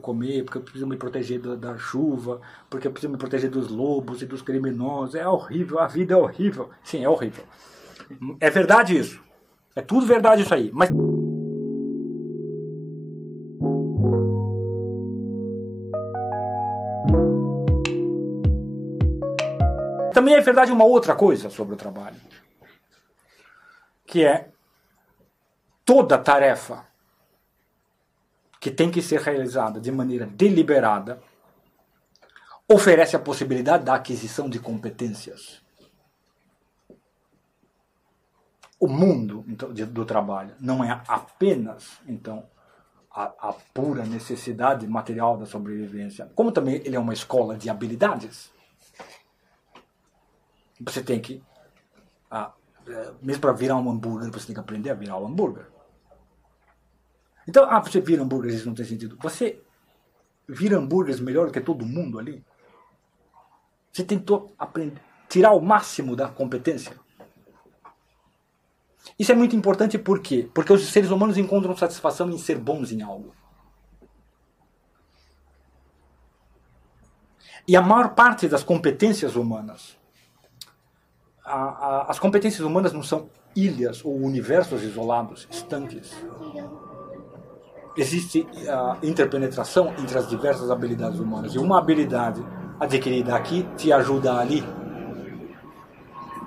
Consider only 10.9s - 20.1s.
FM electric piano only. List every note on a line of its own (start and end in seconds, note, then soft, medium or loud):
10.90 13.56 D#3 medium
10.90 13.57 A#3 medium
10.90 13.58 C#4 medium
10.94 13.59 F4 medium
10.94 13.60 F#4 medium
10.94 13.61 G#4 medium
13.60 14.00 D#3 medium
13.60 14.00 A#3 soft
13.60 14.01 C#4 soft
13.60 14.01 F4 soft
13.60 14.02 F#4 soft
13.65 14.02 G#4 medium
13.97 17.02 G#2 medium
13.97 17.04 G#3 medium
14.01 17.05 B3 medium
14.01 17.06 F#4 medium
14.06 14.10 G#4 medium
14.12 17.10 A#4 medium
15.93 16.13 D#5 medium
16.14 16.31 F#5 medium
16.32 17.05 G#5 medium
17.04 20.10 C#3 medium
17.04 20.11 G#3 medium
17.09 20.12 D#4 medium
17.09 17.17 E4 medium
17.13 20.12 B4 medium
17.18 20.12 F4 medium
19.22 19.39 C#5 medium
19.40 19.59 D#5 medium
19.61 19.77 F5 medium
19.78 19.98 D#5 medium
19.99 20.12 C#5 medium